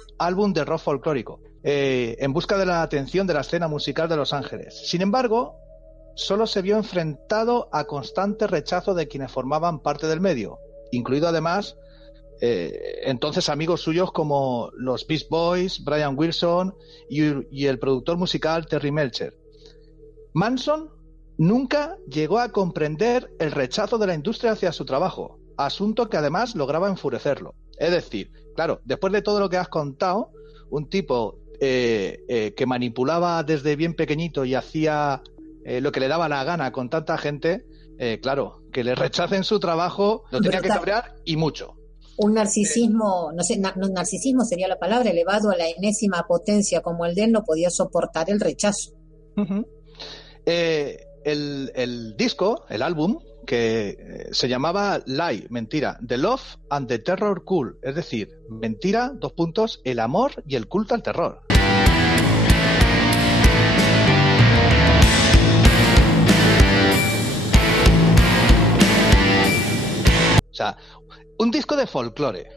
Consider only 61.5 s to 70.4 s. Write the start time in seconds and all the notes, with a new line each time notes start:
61.53 G2 G3 D4 G4, kick, ride
61.85 E2 E3 B3 E4, kick, ride
62.17 A1 A2 E3, ride
62.48 A1 A2 E3 A3, kick, ride
62.80 A#1 A#2 F3 A#3, kick, ride
63.13 ride
63.42 A1 A2 E3 A3, kick, ride
63.78 snare
64.06 G2 G3 D4 G4, high tom
64.38 A#1 A#2 F3 A#3, mid tom
64.56 mid tom
64.69 A1 A2 E3 A3, floor tom
64.87 floor tom
65.00 A1 A2 E3 A3, kick, crash
65.32 A1 A2 E3, kick
65.64 A#1 A#2 F3 A#3, kick, open hi-hat
65.83 snare
65.96 A1 A2 E3, kick
66.26 A1 A2 E3 A3, snare, open hi-hat
66.59 G2 G3 D4 G4, kick
66.91 open hi-hat
67.54 A1 A2 E3 A3, kick, open hi-hat
67.86 A1 A2 E3, kick
68.17 A#1 A#2 F3 A#3, kick, open hi-hat
68.49 A1 A2 E3, kick
68.80 A1 A2 E3 A3, snare, open hi-hat
69.12 G2 G3 D4 G4, kick
69.44 open hi-hat
70.06 A1 A2 E3 A3, kick, crash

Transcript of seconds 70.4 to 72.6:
O sea, un disco de folclore.